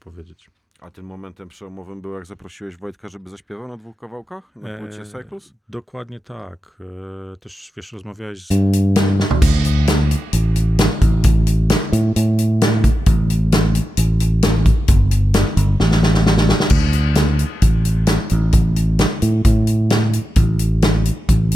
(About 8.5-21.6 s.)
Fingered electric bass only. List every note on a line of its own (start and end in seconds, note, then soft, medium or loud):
8.50 9.22 G2 loud
9.42 10.14 D2 medium
10.33 10.87 A1 medium
11.02 11.74 A1 loud
11.92 12.11 A2 loud
12.16 12.88 A2 loud
13.07 13.79 A1 loud
13.98 14.70 A1 loud
14.89 15.43 G1 loud
15.57 15.75 G1 loud
15.80 16.52 A1 loud
16.71 17.43 D2 loud
17.62 18.17 A1 medium
18.32 19.04 A1 loud
19.22 19.41 A2 medium
19.45 20.18 A2 loud
20.37 21.09 A1 loud
21.29 21.55 A1 medium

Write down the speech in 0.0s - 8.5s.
powiedzieć. A tym momentem przełomowym był, jak zaprosiłeś Wojtka, żeby zaśpiewał na dwóch kawałkach? Na płycie E, Cycles? Dokładnie tak. E, Też, wiesz, rozmawiałeś